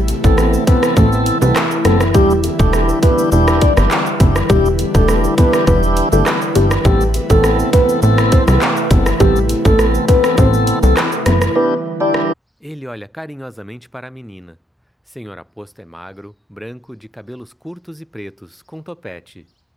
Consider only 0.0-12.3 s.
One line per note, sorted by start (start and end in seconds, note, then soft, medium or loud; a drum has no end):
0.00 0.13 A1 loud
0.00 2.10 C3 medium
0.00 6.81 E3 medium
0.00 2.10 A3 medium
0.00 6.81 E4 medium
0.08 closed hi-hat medium
0.08 high bongo medium
0.08 shaker medium
0.24 0.57 A1 loud
0.24 0.64 B3 medium
0.24 0.64 C4 medium
0.24 0.43 A4 medium
0.24 0.64 A4 medium
0.24 kick medium
0.24 shaker medium
0.37 cross-stick medium
0.37 high bongo medium
0.37 shaker medium
0.54 shaker medium
0.67 0.94 B3 medium
0.67 0.95 C4 medium
0.67 0.95 A4 medium
0.67 0.86 B4 medium
0.67 kick medium
0.67 closed hi-hat medium
0.67 high bongo medium
0.67 low bongo medium
0.67 shaker medium
0.83 cross-stick loud
0.83 shaker medium
0.96 1.31 A1 loud
0.96 1.38 B3 loud
0.96 1.38 C4 medium
0.96 1.07 A4 medium
0.96 1.38 A4 loud
0.96 kick loud
0.96 shaker medium
1.12 shaker medium
1.26 closed hi-hat medium
1.26 shaker medium
1.41 1.52 C2 medium
1.41 1.59 B3 medium
1.41 1.59 C4 medium
1.41 1.59 A4 medium
1.41 1.51 B4 medium
1.41 high bongo medium
1.41 shaker medium
1.56 cross-stick medium
1.56 clap medium
1.56 high bongo medium
1.56 shaker medium
1.71 shaker soft
1.85 2.16 F#1 medium
1.85 2.04 B3 medium
1.85 2.04 C4 medium
1.85 1.95 A4 medium
1.85 2.04 A4 medium
1.85 cross-stick medium
1.85 closed hi-hat medium
1.85 high bongo medium
1.85 low bongo medium
1.85 shaker medium
2.01 cross-stick medium
2.01 shaker medium
2.14 2.49 E1 loud
2.14 6.81 D3 medium
2.14 6.81 G3 medium
2.14 2.33 D4 medium
2.14 2.33 E4 medium
2.14 2.33 G4 loud
2.14 11.52 B4 medium
2.14 kick loud
2.14 shaker medium
2.30 shaker soft
2.44 closed hi-hat medium
2.44 high bongo medium
2.44 shaker medium
2.59 2.92 E1 loud
2.59 2.99 D4 medium
2.59 2.99 E4 medium
2.59 2.99 G4 medium
2.59 2.78 A4 medium
2.59 kick loud
2.59 shaker medium
2.73 cross-stick medium
2.73 high bongo medium
2.73 shaker medium
2.89 shaker medium
3.02 3.30 D4 medium
3.02 3.30 E4 medium
3.02 3.30 G4 medium
3.02 3.22 B4 medium
3.02 kick medium
3.02 closed hi-hat medium
3.02 high bongo medium
3.02 low bongo medium
3.02 shaker medium
3.18 shaker medium
3.32 3.66 E1 loud
3.32 3.73 D4 medium
3.32 3.73 E4 medium
3.32 3.74 G4 loud
3.32 shaker medium
3.48 cross-stick loud
3.48 shaker medium
3.61 3.72 D5 medium
3.61 kick loud
3.61 closed hi-hat medium
3.61 shaker medium
3.77 3.88 G1 medium
3.77 3.94 D4 medium
3.77 3.94 E4 medium
3.77 3.95 G4 medium
3.77 cross-stick loud
3.77 high bongo medium
3.77 shaker medium
3.91 clap medium
3.91 high bongo medium
3.91 shaker medium
4.06 shaker soft
4.20 4.43 F#1 loud
4.20 4.39 D4 medium
4.20 4.39 E4 medium
4.20 4.39 G4 medium
4.20 kick medium
4.20 closed hi-hat medium
4.20 high bongo medium
4.20 low bongo medium
4.20 shaker medium
4.36 cross-stick medium
4.36 shaker medium
4.49 4.84 E1 loud
4.49 4.68 D4 medium
4.49 4.68 E4 medium
4.49 4.69 G4 loud
4.49 kick loud
4.49 shaker medium
4.66 shaker medium
4.79 closed hi-hat medium
4.79 high bongo medium
4.79 shaker medium
4.94 5.28 E1 loud
4.94 5.34 D4 medium
4.94 5.35 E4 medium
4.94 5.35 G4 medium
4.94 5.14 A4 medium
4.94 kick loud
4.94 shaker medium
5.08 cross-stick medium
5.08 high bongo medium
5.08 shaker medium
5.24 shaker medium
5.38 5.65 D4 medium
5.38 5.65 E4 medium
5.38 5.65 G4 medium
5.38 5.57 B4 medium
5.38 kick medium
5.38 closed hi-hat medium
5.38 high bongo medium
5.38 low bongo medium
5.38 shaker medium
5.53 cross-stick loud
5.53 shaker medium
5.67 6.02 E1 loud
5.67 6.08 D4 medium
5.67 6.09 E4 medium
5.67 6.09 G4 loud
5.67 5.77 B4 loud
5.67 kick medium
5.67 shaker medium
5.83 shaker medium
5.97 closed hi-hat medium
5.97 shaker medium
6.12 6.23 G1 medium
6.12 6.30 D4 medium
6.12 6.30 E4 medium
6.12 6.30 G4 medium
6.12 6.21 A4 medium
6.12 high bongo medium
6.12 shaker medium
6.26 cross-stick medium
6.26 clap medium
6.26 high bongo medium
6.26 shaker medium
6.41 shaker soft
6.55 6.78 G1 medium
6.55 6.74 D4 medium
6.55 6.74 E4 medium
6.55 6.66 G4 medium
6.55 6.74 G4 medium
6.55 closed hi-hat medium
6.55 high bongo medium
6.55 low bongo medium
6.55 shaker medium
6.71 cross-stick loud
6.71 shaker medium
6.85 7.19 A1 loud
6.85 11.52 C3 medium
6.85 11.52 E3 medium
6.85 11.52 A3 medium
6.85 7.04 B3 medium
6.85 7.04 C4 medium
6.85 11.52 E4 medium
6.85 7.04 G4 loud
6.85 7.04 A4 loud
6.85 kick loud
6.85 shaker medium
7.01 shaker medium
7.14 closed hi-hat medium
7.14 high bongo medium
7.14 shaker medium
7.30 7.63 A1 loud
7.30 7.70 B3 medium
7.30 7.70 C4 medium
7.30 7.49 A4 medium
7.30 7.70 A4 medium
7.30 kick loud
7.30 shaker medium
7.43 cross-stick medium
7.43 high bongo medium
7.43 shaker medium
7.59 shaker medium
7.73 8.00 B3 medium
7.73 8.00 C4 medium
7.73 8.01 A4 medium
7.73 7.92 B4 medium
7.73 kick medium
7.73 closed hi-hat medium
7.73 high bongo medium
7.73 low bongo medium
7.73 shaker medium
7.89 shaker medium
8.02 8.37 A1 loud
8.02 8.44 B3 medium
8.02 8.44 C4 medium
8.02 8.44 A4 loud
8.02 shaker medium
8.18 cross-stick loud
8.18 shaker medium
8.32 8.42 C5 medium
8.32 kick loud
8.32 closed hi-hat medium
8.32 shaker medium
8.47 8.58 C2 medium
8.47 8.65 B3 medium
8.47 8.65 C4 medium
8.47 8.65 A4 medium
8.47 cross-stick loud
8.47 high bongo medium
8.47 shaker medium
8.61 clap medium
8.61 high bongo medium
8.61 shaker medium
8.77 shaker soft
8.91 9.13 G1 medium
8.91 9.10 B3 medium
8.91 9.10 C4 medium
8.91 9.10 A4 medium
8.91 kick medium
8.91 closed hi-hat medium
8.91 high bongo medium
8.91 low bongo medium
8.91 shaker medium
9.06 cross-stick medium
9.06 shaker medium
9.20 9.55 A1 loud
9.20 9.39 B3 loud
9.20 9.39 C4 medium
9.20 9.39 G4 loud
9.20 9.39 A4 loud
9.20 kick loud
9.20 shaker medium
9.36 shaker medium
9.49 closed hi-hat medium
9.49 high bongo medium
9.49 shaker medium
9.65 9.98 A1 loud
9.65 10.05 B3 medium
9.65 10.05 C4 medium
9.65 9.84 A4 medium
9.65 10.05 A4 medium
9.65 kick medium
9.65 shaker medium
9.79 cross-stick medium
9.79 high bongo medium
9.79 shaker medium
9.95 shaker medium
10.08 10.36 B3 medium
10.08 10.36 C4 medium
10.08 10.36 A4 medium
10.08 10.27 B4 medium
10.08 kick medium
10.08 closed hi-hat medium
10.08 high bongo medium
10.08 low bongo medium
10.08 shaker medium
10.24 cross-stick loud
10.24 shaker medium
10.38 10.72 A1 loud
10.38 10.79 B3 medium
10.38 10.79 C4 medium
10.38 10.79 A4 loud
10.38 10.48 C5 medium
10.38 kick loud
10.38 shaker medium
10.54 shaker medium
10.67 closed hi-hat medium
10.67 shaker medium
10.83 10.94 C2 medium
10.83 11.00 B3 medium
10.83 11.00 C4 medium
10.83 10.92 A4 medium
10.83 11.01 A4 medium
10.83 high bongo medium
10.83 shaker medium
10.97 cross-stick medium
10.97 clap medium
10.97 high bongo medium
10.97 shaker medium
11.12 shaker soft
11.26 11.49 F#1 medium
11.26 11.36 B4 medium
11.26 cross-stick medium
11.26 closed hi-hat medium
11.26 high bongo medium
11.26 low bongo medium
11.26 shaker medium
11.42 cross-stick medium
11.42 shaker medium
11.55 12.34 D3 medium
11.55 12.34 E3 medium
11.55 12.34 G3 medium
11.55 11.74 D4 medium
11.55 11.74 E4 medium
11.55 12.34 E4 medium
11.55 11.74 G4 medium
11.55 12.34 B4 medium
11.55 11.75 B4 medium
12.00 12.34 D4 medium
12.00 12.34 E4 medium
12.00 12.34 G4 medium
12.00 12.10 D5 medium
12.14 cross-stick medium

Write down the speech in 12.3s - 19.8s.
Ele olha carinhosamente para a menina. Senhor Aposto é magro, branco, de cabelos curtos e pretos, com topete.